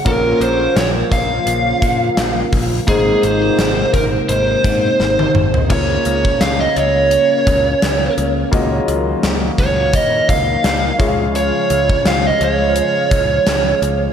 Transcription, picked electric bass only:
X:1
M:4/4
L:1/16
Q:"Swing 16ths" 1/4=85
K:Bbm
V:1 name="Picked electric bass" clef=bass
B,,,2 B,,,2 B,,,2 B,,,2 B,,,2 B,,2 B,,,2 B,,,2 | A,,,2 A,,,2 A,,,2 A,,,2 A,,,2 A,,2 A,,,2 A,,,2 | D,,2 D,,2 D,,2 D,,3 z D,,2 D,,2 D,,2 | D,,2 D,,2 D,,2 D,,3 z D,,2 D,,2 D,,2- |
D,,2 D,,2 D,,2 D,,3 z D,,2 D,,2 D,,2 |]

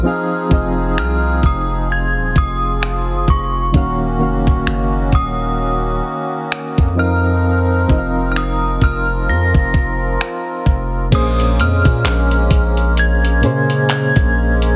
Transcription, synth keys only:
X:1
M:4/4
L:1/8
Q:"Swing 16ths" 1/4=65
K:Bbm
V:1 name="Synth keys"
[F,CEAf] [F,CEAe]3 z4 | [E,B,DGf] [E,B,DGf]3 z3 [F,CEBf]- | [F,CEBf] [F,CEBef]3 z4 | [B,,B,DAc]3 z2 [B,,B,DAc]2 z |]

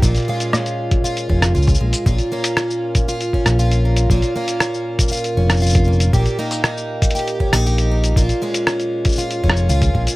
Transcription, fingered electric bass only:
X:1
M:4/4
L:1/16
Q:1/4=118
K:Bbdor
V:1 name="Fingered electric bass" clef=bass
B,,, z8 z F,,,2 D,,2 B,,, z | B,,, z8 z2 B,,,4- B,,, | B,,, z8 z F,,,6 | B,,, z8 z2 B,,,4- B,,, |
B,,, z8 z F,,,2 D,,2 B,,, z |]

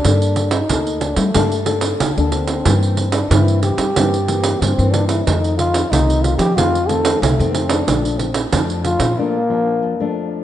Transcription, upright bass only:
X:1
M:4/4
L:1/16
Q:1/4=92
K:Bb
V:1 name="Upright bass" clef=bass
G,,4 D,,3 G, G,,4 D,, D,,3 | G,,4 G,,3 G, G,,4 G,, G,,3 | F,,4 C,,3 F, F,,4 C,, F,,3 | B,,,4 F,,3 B,, z8 |]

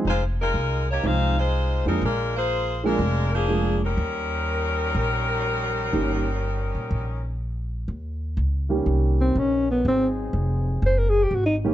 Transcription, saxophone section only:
X:1
M:4/4
L:1/8
Q:"Swing" 1/4=123
K:Ebmix
V:1 name="Saxophone section"
[A,EFc] [A,EFB]2 [B,EGd] [EAcf] [A,EFc]2 [G,CEB] | [A,=DFB] [B,FAc]2 [A,DFB]2 [F,B,DA]2 [G,_DEB]- | [G,DEB]8- | [G,DEB]6 z2 |
z8 | z8 |]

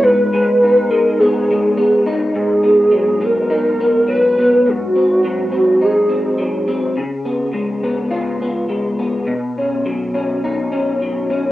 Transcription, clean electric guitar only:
X:1
M:4/4
L:1/8
Q:"Swing 16ths" 1/4=104
K:G#m
V:1 name="Clean electric guitar"
G,, G, D G, B, G, B, D | [K:G#dor] G,, B, F, B, D B, F, B, | G,, ^B, F, B, D B, F, B, | C, B, G, B, E B, G, B, |
B,, C F, C D C F, C |]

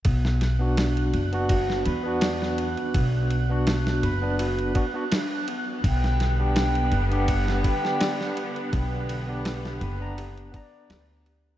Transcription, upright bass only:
X:1
M:4/4
L:1/8
Q:"Swing 16ths" 1/4=83
K:Bm
V:1 name="Upright bass" clef=bass
B,,,3 F,,,2 E,,2 z | B,,,3 F,,,2 z3 | B,,,3 F,,,2 z3 | B,,,3 F,,,2 z D,,2 |]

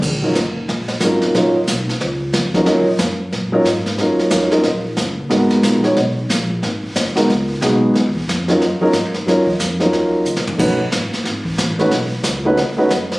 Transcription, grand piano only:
X:1
M:4/4
L:1/8
Q:"Swing" 1/4=182
K:Ebm
V:1 name="Grand piano"
z [G,DEFB] z4 [G,DEFB]2 | [G,DEFB] z6 [G,DEFB] | [G,DEFB] z4 [G,DEFB] z2 | [G,DEFB]3 [G,DEFB] z4 |
[A,CEGB]3 [A,CEGd] z4 | z3 [A,CEGB] z2 [A,CEGA]2 | z3 [G,DEFB] z [G,DEFB] z2 | [G,DEFB] z2 [G,DEFB]3 z2 |
[=A,D^D^F=B] z6 [A,_D^DFB] | z3 [=A,D^D^F=B] z [A,_D^DFB] z2 |]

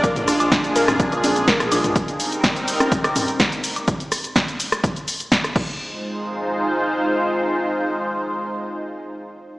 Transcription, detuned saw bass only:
X:1
M:4/4
L:1/16
Q:1/4=125
K:Fdor
V:1 name="Detuned saw bass" clef=bass
z B,,, B,,, B,,, z B,,, B,,, B,,, z B,,, B,,, B,,, z B,,, B,,, B,,, | z16 | z16 | z16 |
z16 |]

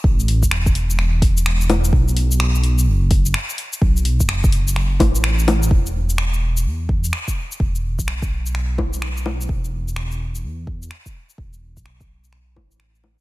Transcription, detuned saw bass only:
X:1
M:4/4
L:1/16
Q:"Swing 16ths" 1/4=127
K:Bphr
V:1 name="Detuned saw bass" clef=bass
A,,,3 E,,,12- E,,, | B,,,8 F,,,4 z4 | B,,,3 F,,,6- F,,, A,,,6 | E,,,8 E,,4 z4 |
E,,,3 B,,,12- B,,, | E,,,8 E,,4 z4 | E,,,3 B,,,4- B,,, B,,,2 A,,,6 |]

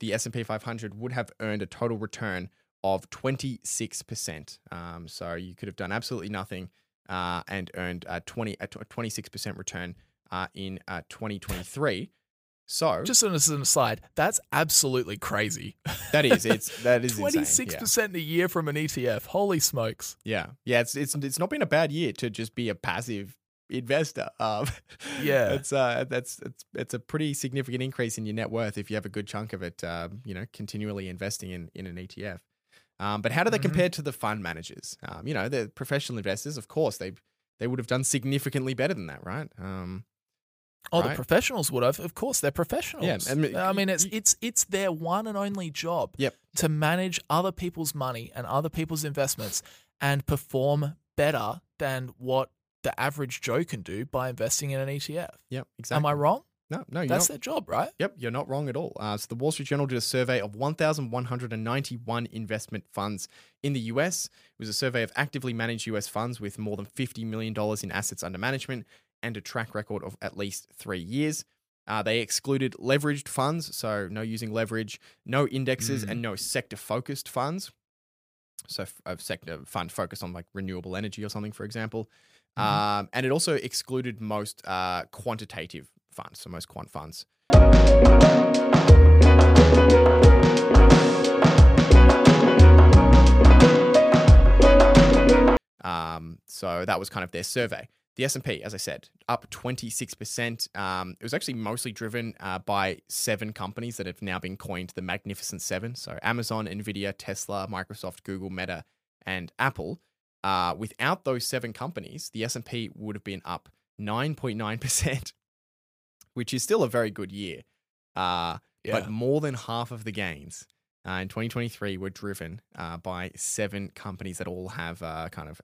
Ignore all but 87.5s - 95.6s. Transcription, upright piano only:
X:1
M:4/4
L:1/16
Q:"Swing 16ths" 1/4=89
K:Abdor
V:1 name="Upright piano"
[CDGB]3 [CDGB]6- [CDGB] [CDGc] z2 [CDGc] [CDGB]2 | [CDGB]3 [CDGB]6- [CDGB] [CDGc] z2 [CDGc] [CDGB]2 | [=B,^C^D^A]3 [B,CD=B]6- [B,CDB] [B,CDB] z2 [B,CDB] [B,CDA]2 |]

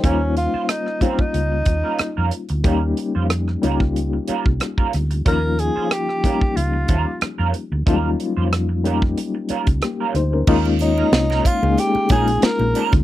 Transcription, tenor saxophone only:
X:1
M:4/4
L:1/16
Q:"Swing 16ths" 1/4=92
K:Ebmix
V:1 name="Tenor saxophone"
D2 F2 E2 C E6- E z2 | z16 | B2 A2 G4 F4 z4 | z16 |
z2 E4 F2 G2 A2 B3 z |]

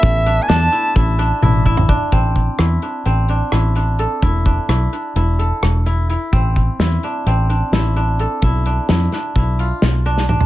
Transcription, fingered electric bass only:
X:1
M:9/8
L:1/8
Q:3/8=86
K:Am
V:1 name="Fingered electric bass" clef=bass
A,,,2 E,, z A,,,2 A,,,3 | A,,,2 E,, z A,,,2 A,,,3 | E,,,2 B,,, z E,,,2 E,,,3 | A,,,2 E,, z A,,,2 A,,,3 |
B,,,2 F,, z B,,,2 B,,,3 |]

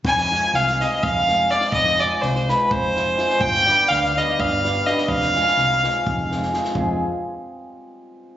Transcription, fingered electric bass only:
X:1
M:7/8
L:1/8
Q:1/4=125
K:none
V:1 name="Fingered electric bass" clef=bass
F,,,2 C,,2 F,,,3 | F,,,2 C,,2 F,,,3 | G,,,2 D,,2 G,,,3 | F,,,2 C,,2 F,,,3 |
F,,, z6 |]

